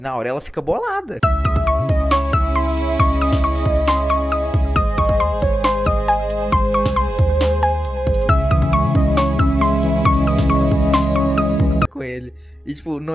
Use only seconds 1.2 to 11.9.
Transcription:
1.23 1.44 C#2 loud
1.23 4.72 C#4 medium
1.23 4.72 E4 medium
1.23 11.78 G#4 medium
1.23 1.85 E5 loud
1.23 1.40 E6 loud
1.23 kick loud
1.23 closed hi-hat medium
1.45 1.80 C#2 loud
1.45 1.62 D#6 medium
1.45 kick medium
1.45 closed hi-hat medium
1.56 kick medium
1.67 2.09 C#6 medium
1.67 closed hi-hat medium
1.78 1.89 C#3 loud
1.89 2.32 C#2 loud
1.89 2.10 D#5 medium
1.89 kick medium
1.89 closed hi-hat medium
2.11 2.32 C#5 medium
2.11 2.29 C#6 medium
2.11 snare loud
2.11 clap medium
2.11 closed hi-hat medium
2.33 2.97 C#2 loud
2.33 2.95 E5 medium
2.33 2.51 E6 medium
2.33 kick medium
2.33 closed hi-hat medium
2.55 2.73 C6 medium
2.55 closed hi-hat medium
2.77 closed hi-hat medium
2.99 3.31 C#2 loud
2.99 4.72 D#5 loud
2.99 3.17 C#6 loud
2.99 kick loud
2.99 closed hi-hat medium
3.21 3.39 D#6 medium
3.21 closed hi-hat medium
3.32 3.64 C#2 loud
3.32 kick medium
3.32 snare medium
3.43 3.85 C#6 medium
3.43 closed hi-hat medium
3.65 4.50 C#2 loud
3.65 kick medium
3.65 closed hi-hat medium
3.88 4.05 C6 loud
3.88 snare loud
3.88 clap medium
3.88 closed hi-hat medium
4.10 4.27 C#6 medium
4.10 closed hi-hat medium
4.32 4.73 D#6 medium
4.32 closed hi-hat medium
4.54 4.75 C#2 loud
4.54 kick medium
4.54 closed hi-hat medium
4.76 4.97 G#1 loud
4.76 8.25 G#3 medium
4.76 8.25 C5 medium
4.76 5.38 D#5 loud
4.76 4.93 D#6 loud
4.76 kick loud
4.76 closed hi-hat medium
4.98 5.22 G#1 loud
4.98 5.15 C#6 medium
4.98 kick medium
4.98 closed hi-hat medium
5.09 kick medium
5.20 5.33 D#2 loud
5.20 5.62 C6 medium
5.20 closed hi-hat medium
5.31 5.42 G#1 loud
5.42 5.85 G#1 loud
5.42 5.63 C#5 medium
5.42 kick medium
5.42 closed hi-hat medium
5.64 5.85 C5 medium
5.64 5.82 C6 loud
5.64 snare loud
5.64 clap medium
5.64 closed hi-hat medium
5.86 6.50 G#1 loud
5.86 6.48 D#5 medium
5.86 6.04 D#6 medium
5.86 kick medium
5.86 closed hi-hat medium
6.08 6.26 G#5 medium
6.08 closed hi-hat medium
6.30 closed hi-hat medium
6.52 6.84 G#1 loud
6.52 8.25 C5 loud
6.52 6.70 C6 loud
6.52 kick loud
6.52 closed hi-hat medium
6.74 6.92 C#6 medium
6.74 closed hi-hat medium
6.85 7.09 C2 loud
6.85 kick medium
6.85 snare medium
6.96 7.59 C6 medium
6.96 closed hi-hat medium
7.07 7.18 F#1 loud
7.19 7.86 D#2 loud
7.19 kick medium
7.19 closed hi-hat medium
7.41 snare loud
7.41 clap medium
7.41 closed hi-hat medium
7.63 8.25 G#5 medium
7.63 closed hi-hat medium
7.85 8.06 C2 loud
7.85 closed hi-hat medium
8.07 8.28 G#1 loud
8.07 kick medium
8.07 closed hi-hat medium
8.14 closed hi-hat medium
8.22 closed hi-hat medium
8.29 8.50 C#2 loud
8.29 9.39 C#3 medium
8.29 11.78 C#4 medium
8.29 11.78 E4 medium
8.29 8.91 E5 loud
8.29 8.46 E6 loud
8.29 kick loud
8.29 closed hi-hat medium
8.51 8.85 C#2 loud
8.51 9.61 E3 medium
8.51 8.68 D#6 medium
8.51 kick medium
8.51 closed hi-hat medium
8.62 kick medium
8.73 9.60 G#3 medium
8.73 9.14 C#6 medium
8.73 closed hi-hat medium
8.84 8.94 C#3 loud
8.95 9.37 C#2 loud
8.95 9.38 C#4 medium
8.95 9.16 D#5 medium
8.95 kick medium
8.95 closed hi-hat medium
9.17 9.38 C#5 medium
9.17 9.34 C#6 medium
9.17 snare loud
9.17 clap medium
9.17 closed hi-hat medium
9.39 10.03 C#2 loud
9.39 10.49 C#4 medium
9.39 10.01 E5 medium
9.39 9.57 E6 medium
9.39 kick medium
9.39 closed hi-hat medium
9.61 10.48 G#3 medium
9.61 9.79 C6 medium
9.61 closed hi-hat medium
9.83 10.26 E3 medium
9.83 closed hi-hat medium
10.05 10.37 C#2 loud
10.05 11.16 C#3 medium
10.05 11.80 C#5 medium
10.05 11.78 D#5 loud
10.05 10.23 C#6 loud
10.05 kick loud
10.05 closed hi-hat medium
10.27 11.38 E3 medium
10.27 10.45 D#6 medium
10.27 closed hi-hat medium
10.38 10.70 C#2 loud
10.38 kick medium
10.38 snare medium
10.49 11.36 G#3 medium
10.49 10.91 C#6 medium
10.49 closed hi-hat medium
10.71 11.56 C#2 loud
10.71 11.14 C#4 loud
10.71 kick medium
10.71 closed hi-hat medium
10.93 11.11 C6 loud
10.93 snare loud
10.93 clap medium
10.93 closed hi-hat medium
11.15 11.82 C#4 medium
11.15 11.33 C#6 medium
11.15 closed hi-hat medium
11.38 11.82 G#3 medium
11.38 11.79 D#6 medium
11.38 closed hi-hat medium
11.60 11.81 C#2 loud
11.60 11.82 E3 medium
11.60 kick medium
11.60 closed hi-hat medium
11.82 11.85 G#1 loud
11.82 11.85 G#2 medium
11.82 11.85 G#3 medium
11.82 11.85 G#4 medium
11.82 11.85 C5 medium
11.82 11.85 D#5 medium
11.82 11.85 D#5 loud
11.82 11.85 D#6 loud
11.82 kick loud
11.82 closed hi-hat medium

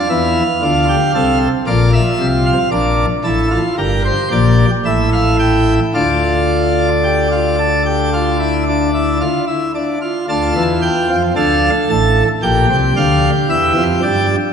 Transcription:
0.00 1.38 F5 medium
0.09 0.42 E2 medium
0.09 0.43 E3 medium
0.09 0.43 E4 medium
0.62 0.95 D2 medium
0.62 0.95 D3 medium
0.62 0.85 F4 medium
0.89 1.11 G4 medium
1.15 1.48 C2 medium
1.15 1.48 C3 medium
1.15 1.48 A4 medium
1.67 2.00 A#1 medium
1.67 2.00 A#2 medium
1.67 2.58 F4 medium
1.67 1.90 D5 loud
1.93 2.26 E5 medium
2.20 2.53 C2 medium
2.20 2.53 C3 medium
2.46 2.69 F5 medium
2.72 3.05 A#1 medium
2.72 3.05 A#2 medium
2.72 3.05 D4 medium
2.72 3.05 D5 medium
3.24 3.58 A1 medium
3.24 3.58 A2 medium
3.24 3.48 E4 medium
3.24 3.58 A4 medium
3.51 3.75 F4 medium
3.78 4.11 G1 medium
3.78 4.11 G2 medium
3.78 4.70 G4 medium
3.78 4.01 A#4 medium
4.05 4.28 C5 medium
4.32 4.65 A#1 medium
4.32 4.65 A#2 medium
4.32 4.65 D5 medium
4.85 5.79 A1 medium
4.85 5.79 A2 medium
4.85 5.79 E4 medium
4.85 5.09 E5 medium
5.12 5.36 F5 medium
5.39 5.74 G5 medium
5.95 9.22 D2 medium
5.95 9.22 D3 medium
5.95 6.89 F4 medium
5.95 9.22 D5 medium
7.04 7.27 G4 medium
7.32 7.55 F4 medium
7.59 7.82 A4 medium
7.86 8.09 G4 medium
8.13 8.37 F4 medium
8.39 8.63 E4 medium
8.67 8.90 D4 medium
8.94 9.17 E4 medium
9.21 9.44 F4 medium
9.47 9.71 E4 medium
9.75 9.98 D4 medium
10.02 10.25 F4 medium
10.29 10.52 D2 medium
10.29 10.52 D3 medium
10.29 11.22 F4 medium
10.29 10.63 A5 medium
10.55 10.89 E2 medium
10.55 10.89 E3 medium
10.82 11.16 G5 medium
11.10 11.33 F2 medium
11.10 11.33 F3 medium
11.36 11.70 D2 medium
11.36 11.69 D3 medium
11.36 12.28 A4 medium
11.36 11.69 F5 medium
11.90 12.23 A1 medium
11.90 12.23 A2 medium
11.90 12.23 A5 medium
12.43 12.66 A#1 medium
12.43 12.66 A#2 medium
12.43 14.26 G4 medium
12.43 12.76 G5 medium
12.69 12.92 C2 medium
12.69 12.92 C3 medium
12.97 13.29 D2 medium
12.97 13.29 D3 medium
12.97 13.29 F5 medium
13.50 13.73 E2 medium
13.50 13.73 E3 medium
13.50 13.83 E5 medium
13.77 14.00 F2 medium
13.77 14.00 F3 medium
14.03 14.36 G2 medium
14.03 14.36 G3 medium
14.03 14.36 D5 medium

